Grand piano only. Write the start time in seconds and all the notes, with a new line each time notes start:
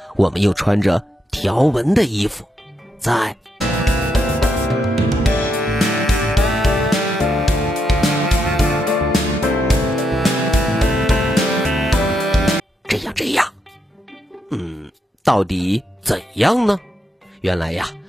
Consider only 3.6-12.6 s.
Already playing: C3 A#3 E4 G4 C5
4.14 A#3 E4 G4 C5
4.42 A#3 E4 G4 C5
5.25 A2 A3 E4 G4 D5
6.36 A3 E4 G4 D5
6.64 A3 E4 G4 D5
7.20 D3 A3 D4 F4 D5
8.59 A3 D4 F4 D5
8.87 A3 D4 F4 D5
9.42 C3 A3 C4 E4 C5
10.81 A3 C4 E4 C5
11.09 A3 C4 E4 C5
11.92 E3 F3 D4 E4 B4
11.99 G3